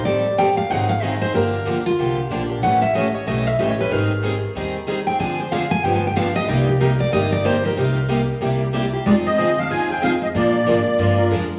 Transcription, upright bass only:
X:1
M:4/4
L:1/8
Q:"Swing" 1/4=187
K:Cm
V:1 name="Upright bass" clef=bass
=A,,,4 _A,,,4 | G,,,2 D,,2 C,,2 B,,,2 | =A,,,4 =B,,,2 A,,,2 | A,,,4 E,,4 |
D,,4 G,,,4 | C,,4 G,,,4 | C,,4 C,,4 | F,,2 D,,2 E,,2 F,,2 |
B,,2 A,, z G,,2 F,,2 |]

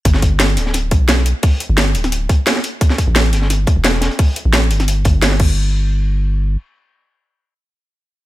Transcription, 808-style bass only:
X:1
M:4/4
L:1/16
Q:"Swing 16ths" 1/4=174
K:G
V:1 name="808-style bass" clef=bass
G,,,6 D,,,4 B,,,4- B,,, z | z3 G,,,3 D,,,4 z6 | z3 A,,,3 G,,,4 z E,,,4 z | z3 A,,,3 G,,,4 G,,,4 G,,,2- |
G,,,12 z4 | z16 |]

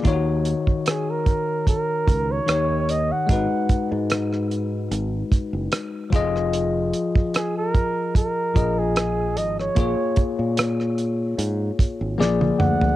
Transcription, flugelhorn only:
X:1
M:4/4
L:1/16
Q:"Swing 16ths" 1/4=74
K:Ebm
V:1 name="Flugelhorn"
z4 A B3 B3 d3 e g- | g3 z12 z | z4 A B3 B3 A3 e d- | d3 z8 z3 g2 |]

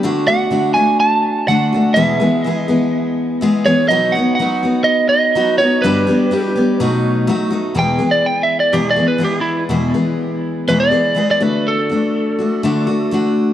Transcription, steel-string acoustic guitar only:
X:1
M:4/4
L:1/8
Q:1/4=124
K:Bmix
V:1 name="Steel-string acoustic guitar"
[=D,A,=DF] [A,DF] [D,A,DF] [A,DF]3 [D,A,DF] [A,DF] | [E,,B,,E,G,B,G] [E,G,B,G] [E,G,B,G] [E,G,B,G]3 [E,G,B,G] [E,G,B,G] | [B,,F,B,DF] [B,DF] [F,B,DF] [B,DF]3 [F,B,DF] [B,DF] | [=G,,=D,=G,B,=D=G] [G,B,DG] [G,B,DG] [G,B,DG] [B,,F,A,^DF]2 [F,A,DF] [A,DF] |
[K:Emix] [E,,B,,E,G,B,G] [E,G,B,G]3 [E,,B,,E,G,B,G] [E,G,B,G] [E,G,B,G]2 | [E,,B,,E,G,B,G] [E,G,B,G]3 [E,,B,,E,G,B,G] [E,G,B,G] [E,G,B,G] [D,A,DF]- | [D,A,DF] [A,DF]2 [A,DF] [D,A,DF] [A,DF] [D,A,DF]2 |]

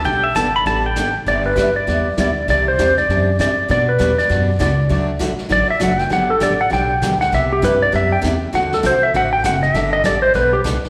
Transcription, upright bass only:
X:1
M:4/4
L:1/8
Q:"Swing" 1/4=198
K:G
V:1 name="Upright bass" clef=bass
B,,,2 G,,,2 A,,,2 _A,,,2 | G,,,2 G,,2 E,,2 D,,2 | C,,2 E,,2 F,,2 G,,2 | B,,2 E,,2 F,,2 ^C,,2 |
D,,2 B,,, z A,,, z F,,,2 | G,,,2 A,,,2 B,,,2 D,,2 | C,,2 G,,2 F,,2 E,,2 | D,,2 C,,2 A,,,2 F,,,2 |
G,,,2 A,,,2 B,,,2 C,, z |]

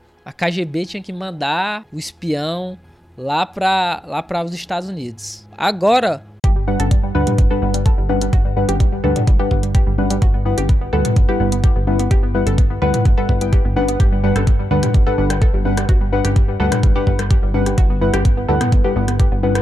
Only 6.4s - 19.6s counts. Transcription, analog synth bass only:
X:1
M:4/4
L:1/16
Q:1/4=127
K:G
V:1 name="Analog synth bass" clef=bass
G,,,3 G,,,3 D,, z G,,, z G,,,3 G,,,3 | G,,,3 G,,,3 D,, z G,,, z G,,,3 G,,,3 | G,,,3 G,,,3 D,, z G,,, z G,,,3 G,,,3 | G,,,3 G,,,3 D,, z G,,, z G,,,3 G,,,3 |
G,,,3 G,,,3 D,, z G,,, z G,,,3 G,,,3 | G,,,3 G,,,3 D,, z G,,, z G,,,3 G,,,3 | G,,,3 G,,,3 D,, z G,,, z G,,,3 G,,,3 |]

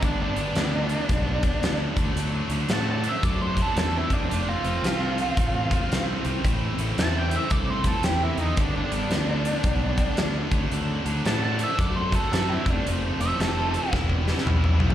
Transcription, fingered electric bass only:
X:1
M:4/4
L:1/8
Q:"Swing" 1/4=112
K:Ddor
V:1 name="Fingered electric bass" clef=bass
G,,, G,,, D,,2 B,,,2 D,, D,, | D,, D,, A,,2 ^F,,2 E,, =F,,, | F,,, F,,, C,,2 A,,,2 C,, C,, | A,,, A,,, E,,2 C,,2 E,, E,, |
G,,, G,,, D,,2 B,,,2 D,, D,, | D,, D,, A,,2 ^F,,2 F,, =F,,, | F,,, F,,, F,,,2 E,,,2 B,,, B,,, |]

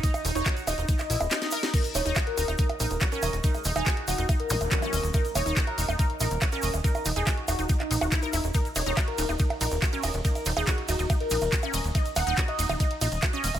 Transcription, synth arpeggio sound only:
X:1
M:4/4
L:1/16
Q:1/4=141
K:Ebm
V:1 name="Synth arpeggio sound"
E z E E G z E E E z _F z E E B E | E z E E G z E E E z E z G D e z | E z E E G z E E E z E z G D e z | E z E E G z E E E z E z G D e z |
E z E E G z E E E z E G _F B F z | E z E E G z E E E z E z G D e z | E z E E G z E E E z E z G D e z | E z E E G z E E E z E z G D e z |]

